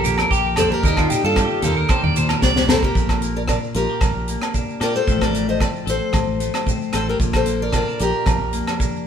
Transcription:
Already playing: A#1 F3 D4 G4 A#4
0.04 F2 A#3 G4, closed hi-hat, shekere
0.18 A#4, cross-stick, low agogo, shekere
0.30 A#1 G4, kick, shekere
0.56 A#3 A4 C5 D5, cross-stick, closed hi-hat, high conga, low conga, low agogo, shekere
0.71 G4 A#4
0.83 D#2 D#3 A#3 D4 D#4 A#4, kick, shekere
0.88 G4
0.97 F4, kick, cross-stick, low agogo
1.10 D4 G4, closed hi-hat, shekere
1.23 G2 F4 A4, shekere
1.36 G4, kick, cross-stick, low agogo, shekere
1.62 D#2 A#3 F4 G4 A4 A#4, closed hi-hat, low conga, shekere
1.77 A#4, muted clean electric guitar stroke
1.89 G4 C5, kick, cross-stick, low agogo, shekere
2.03 D#2 D5, high conga, low conga
2.16 A#2 D4 C5, closed hi-hat, shekere
2.29 A#4, cross-stick, low agogo
2.42 C2 D5, kick, snare, shekere
2.56 snare, high conga
2.68 C4 A4 A#4 C5, snare, high conga, low conga, low agogo, shekere
2.83 D4 G4 A#4, kick, shekere
2.95 A#1 A#2, kick, shekere
3.09 kick, cross-stick, low agogo, shekere
3.22 A#3, closed hi-hat, shekere
3.36 A#4 D5
3.48 D4 A#4 D5, kick, cross-stick, low agogo, shekere
3.63 shekere
3.74 A#1 F4 G4 A#4, closed hi-hat, shekere
3.90 G4
4.01 A#1, muted clean electric guitar stroke, kick, cross-stick, low agogo, shekere
4.15 A#1
4.28 A#3, closed hi-hat, shekere
4.42 cross-stick, low agogo, shekere
4.54 D4, kick, shekere
4.70 shekere
4.80 A#2 G4 A#4 D5, cross-stick, closed hi-hat, low agogo, shekere
4.96 A4 C5
5.06 A1 A2 F3 A3 C4 A4, kick, shekere
5.21 A#4 D5, kick, cross-stick, low agogo, shekere
5.33 A3, closed hi-hat, shekere
5.49 C5 D#5
5.60 C4 A4 D5, kick, cross-stick, low agogo, shekere
5.76 shekere
5.86 A1 A4 C5, closed hi-hat, shekere
6.11 A1 A2, kick, cross-stick, low agogo
6.15 shekere
6.27 A1
6.40 A3, closed hi-hat, shekere
6.54 cross-stick, low agogo, shekere
6.67 C4, kick, shekere
6.82 shekere
6.93 A1 A4 C5, cross-stick, closed hi-hat, low agogo, shekere
7.09 G4 A#4
7.19 A#1 A#2, kick, shekere
7.33 A4 C5, kick, cross-stick, low agogo, shekere
7.46 A#3, closed hi-hat, shekere
7.62 A#4 D5
7.73 C4 A#4 D5, kick, cross-stick, low agogo, shekere
7.87 D4, shekere
7.99 A#1 G4 A#4, closed hi-hat, shekere
8.26 A#1 F2, kick, cross-stick, low agogo, shekere
8.40 A#1
8.53 A#3, closed hi-hat, shekere
8.67 cross-stick, low agogo, shekere
8.79 D4, kick, shekere
8.96 shekere

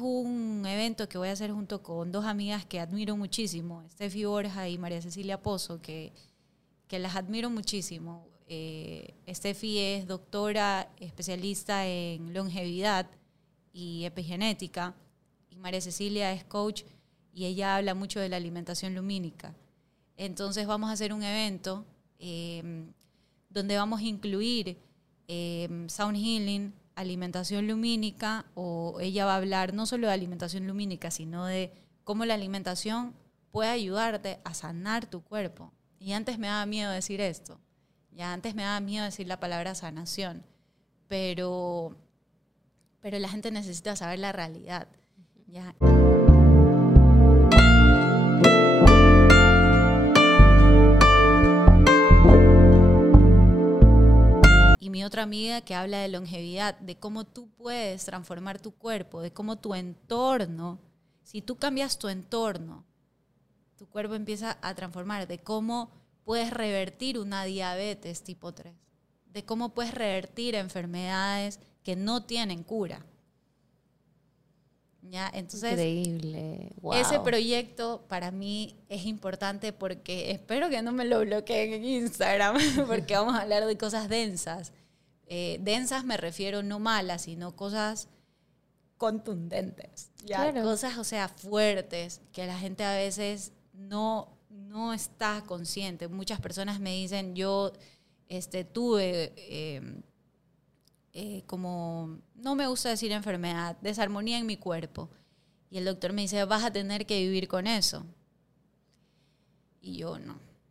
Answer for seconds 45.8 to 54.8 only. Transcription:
Already playing: C2 C3 F3 A#3 C4 D4 A4 C5
46.28 D2
46.95 C2
47.52 E5
47.56 A#1 F5
48.41 F3 A#3 C4 D4 E5
48.45 A4
48.81 F3 A3
48.85 F1 F3 C4 D4 D5
48.90 A4
49.30 F5
49.71 A1
50.15 D5
50.38 G1
51.01 D5
51.42 muted fingered electric bass stroke
51.67 F1
51.86 C5
52.10 E1
52.24 F3 A3
52.28 F1 C4 D4
52.33 A4
53.14 G1
53.81 A1
54.42 G1 F5

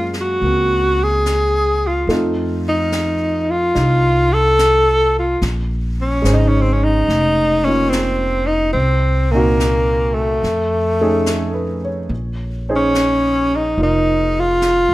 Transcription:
Already playing: F#2 G#3 A#3 C#4 F4 F5
0.13 snare
0.21 F#4
0.41 C#2 A#3, brush sweep
0.46 C4
1.04 G#4
1.26 snare, hi-hat pedal
1.87 F4
2.07 F2 A3 C4 D#4 F4, brush sweep, snare
2.69 D#4
2.92 snare, hi-hat pedal
3.51 F4
3.75 C2 D#4 F4, brush sweep, snare
4.33 A4
4.59 snare, hi-hat pedal
5.19 F4
5.42 A#1, brush sweep, snare
6.01 C#4
6.22 G#1 G#3 C5, snare, hi-hat pedal
6.30 C#3 D#4
6.35 D#4
6.48 C#4
6.61 C4
6.73 C#4
6.84 D#4
7.08 F1, brush sweep, snare
7.65 A#3 C#4 D#4 F4
7.89 C4, snare, hi-hat pedal
8.47 D#4
8.73 C2 C4, brush sweep
9.31 A#2 A#3 C4 D#4
9.36 F#4
9.60 snare, hi-hat pedal
10.14 A3
10.43 F2, brush sweep, snare
11.01 A3 C#4 D#4 G#4
11.26 A4, snare, hi-hat pedal
11.54 B4
11.85 C#5
12.09 A#1, brush sweep
12.69 C#4 D#4 G#4 C5
12.76 C#4
12.95 snare, hi-hat pedal
13.56 D#4
13.78 F1 D#4 F4, brush sweep
13.82 D#4 A#4
14.40 F4
14.62 snare, hi-hat pedal
14.89 C2

